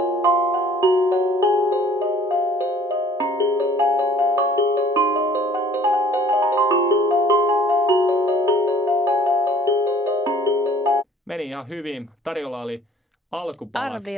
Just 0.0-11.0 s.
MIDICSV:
0, 0, Header, 1, 2, 480
1, 0, Start_track
1, 0, Key_signature, -5, "major"
1, 0, Tempo, 589391
1, 1159, Time_signature, 3, 2, 24, 8
1, 8989, End_track
2, 0, Start_track
2, 0, Title_t, "Music box"
2, 0, Program_c, 0, 10
2, 0, Note_on_c, 0, 65, 98
2, 0, Note_on_c, 0, 73, 66
2, 0, Note_on_c, 0, 80, 127
2, 180, Note_off_c, 0, 80, 0
2, 197, Note_on_c, 0, 77, 64
2, 198, Note_on_c, 0, 84, 118
2, 343, Note_off_c, 0, 73, 0
2, 439, Note_on_c, 0, 78, 55
2, 581, Note_off_c, 0, 77, 0
2, 649, Note_off_c, 0, 65, 0
2, 658, Note_off_c, 0, 84, 0
2, 674, Note_on_c, 0, 66, 80
2, 675, Note_on_c, 0, 82, 88
2, 678, Note_off_c, 0, 78, 0
2, 911, Note_on_c, 0, 73, 53
2, 913, Note_on_c, 0, 78, 54
2, 1132, Note_off_c, 0, 73, 0
2, 1133, Note_off_c, 0, 78, 0
2, 1139, Note_off_c, 0, 82, 0
2, 1143, Note_off_c, 0, 66, 0
2, 1160, Note_on_c, 0, 68, 74
2, 1161, Note_on_c, 0, 80, 90
2, 1402, Note_on_c, 0, 72, 46
2, 1641, Note_on_c, 0, 75, 51
2, 1790, Note_off_c, 0, 72, 0
2, 1879, Note_on_c, 0, 77, 46
2, 2030, Note_off_c, 0, 75, 0
2, 2096, Note_off_c, 0, 80, 0
2, 2122, Note_on_c, 0, 72, 49
2, 2124, Note_off_c, 0, 77, 0
2, 2368, Note_on_c, 0, 75, 46
2, 2512, Note_off_c, 0, 72, 0
2, 2580, Note_off_c, 0, 68, 0
2, 2607, Note_on_c, 0, 61, 66
2, 2607, Note_on_c, 0, 82, 105
2, 2610, Note_off_c, 0, 75, 0
2, 2769, Note_on_c, 0, 68, 59
2, 2930, Note_on_c, 0, 73, 54
2, 3027, Note_off_c, 0, 68, 0
2, 3070, Note_off_c, 0, 82, 0
2, 3089, Note_on_c, 0, 77, 57
2, 3089, Note_on_c, 0, 80, 81
2, 3186, Note_off_c, 0, 73, 0
2, 3250, Note_on_c, 0, 73, 55
2, 3345, Note_off_c, 0, 77, 0
2, 3410, Note_on_c, 0, 77, 51
2, 3505, Note_off_c, 0, 73, 0
2, 3549, Note_off_c, 0, 80, 0
2, 3565, Note_on_c, 0, 73, 56
2, 3567, Note_on_c, 0, 85, 99
2, 3665, Note_off_c, 0, 77, 0
2, 3729, Note_on_c, 0, 68, 51
2, 3822, Note_off_c, 0, 73, 0
2, 3885, Note_on_c, 0, 73, 55
2, 3984, Note_off_c, 0, 68, 0
2, 4013, Note_off_c, 0, 61, 0
2, 4027, Note_off_c, 0, 85, 0
2, 4040, Note_on_c, 0, 84, 106
2, 4042, Note_on_c, 0, 63, 73
2, 4046, Note_off_c, 0, 73, 0
2, 4201, Note_on_c, 0, 75, 61
2, 4355, Note_on_c, 0, 72, 57
2, 4458, Note_off_c, 0, 75, 0
2, 4516, Note_on_c, 0, 78, 68
2, 4614, Note_off_c, 0, 72, 0
2, 4674, Note_on_c, 0, 72, 63
2, 4729, Note_off_c, 0, 84, 0
2, 4757, Note_on_c, 0, 80, 102
2, 4773, Note_off_c, 0, 78, 0
2, 4829, Note_on_c, 0, 78, 56
2, 4932, Note_off_c, 0, 72, 0
2, 4988, Note_off_c, 0, 78, 0
2, 4988, Note_off_c, 0, 80, 0
2, 4995, Note_on_c, 0, 72, 63
2, 4998, Note_on_c, 0, 78, 80
2, 5118, Note_off_c, 0, 78, 0
2, 5121, Note_on_c, 0, 80, 84
2, 5155, Note_on_c, 0, 75, 55
2, 5231, Note_on_c, 0, 82, 91
2, 5239, Note_off_c, 0, 80, 0
2, 5252, Note_off_c, 0, 72, 0
2, 5312, Note_on_c, 0, 72, 59
2, 5354, Note_off_c, 0, 82, 0
2, 5354, Note_on_c, 0, 84, 85
2, 5412, Note_off_c, 0, 75, 0
2, 5441, Note_off_c, 0, 63, 0
2, 5463, Note_on_c, 0, 65, 65
2, 5464, Note_on_c, 0, 85, 107
2, 5474, Note_off_c, 0, 72, 0
2, 5475, Note_off_c, 0, 84, 0
2, 5627, Note_on_c, 0, 68, 60
2, 5789, Note_on_c, 0, 77, 54
2, 5886, Note_off_c, 0, 68, 0
2, 5928, Note_off_c, 0, 85, 0
2, 5943, Note_on_c, 0, 68, 55
2, 5944, Note_on_c, 0, 84, 111
2, 6047, Note_off_c, 0, 77, 0
2, 6099, Note_on_c, 0, 80, 62
2, 6203, Note_off_c, 0, 68, 0
2, 6266, Note_on_c, 0, 77, 57
2, 6362, Note_off_c, 0, 80, 0
2, 6397, Note_off_c, 0, 65, 0
2, 6408, Note_off_c, 0, 84, 0
2, 6423, Note_on_c, 0, 66, 65
2, 6423, Note_on_c, 0, 82, 89
2, 6429, Note_off_c, 0, 77, 0
2, 6586, Note_on_c, 0, 73, 49
2, 6731, Note_off_c, 0, 73, 0
2, 6741, Note_on_c, 0, 73, 41
2, 6746, Note_on_c, 0, 75, 45
2, 6889, Note_off_c, 0, 82, 0
2, 6891, Note_off_c, 0, 73, 0
2, 6893, Note_off_c, 0, 75, 0
2, 6894, Note_off_c, 0, 66, 0
2, 6904, Note_on_c, 0, 68, 57
2, 6905, Note_on_c, 0, 82, 87
2, 7065, Note_on_c, 0, 73, 47
2, 7226, Note_on_c, 0, 77, 44
2, 7327, Note_off_c, 0, 73, 0
2, 7372, Note_off_c, 0, 82, 0
2, 7387, Note_on_c, 0, 73, 53
2, 7387, Note_on_c, 0, 80, 63
2, 7487, Note_off_c, 0, 77, 0
2, 7544, Note_on_c, 0, 77, 50
2, 7648, Note_off_c, 0, 73, 0
2, 7712, Note_on_c, 0, 73, 47
2, 7806, Note_off_c, 0, 77, 0
2, 7843, Note_off_c, 0, 68, 0
2, 7853, Note_off_c, 0, 80, 0
2, 7874, Note_off_c, 0, 73, 0
2, 7877, Note_on_c, 0, 68, 57
2, 8036, Note_on_c, 0, 72, 40
2, 8186, Note_off_c, 0, 72, 0
2, 8195, Note_on_c, 0, 72, 44
2, 8201, Note_on_c, 0, 75, 43
2, 8341, Note_off_c, 0, 72, 0
2, 8344, Note_off_c, 0, 68, 0
2, 8344, Note_off_c, 0, 75, 0
2, 8358, Note_on_c, 0, 82, 83
2, 8360, Note_on_c, 0, 61, 60
2, 8521, Note_on_c, 0, 68, 47
2, 8681, Note_on_c, 0, 73, 39
2, 8775, Note_off_c, 0, 68, 0
2, 8819, Note_off_c, 0, 82, 0
2, 8842, Note_on_c, 0, 77, 48
2, 8844, Note_on_c, 0, 80, 70
2, 8935, Note_off_c, 0, 73, 0
2, 8989, Note_off_c, 0, 61, 0
2, 8989, Note_off_c, 0, 77, 0
2, 8989, Note_off_c, 0, 80, 0
2, 8989, End_track
0, 0, End_of_file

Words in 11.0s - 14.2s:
Meni ihan hyvin. Tarjolla oli alkupalaksi.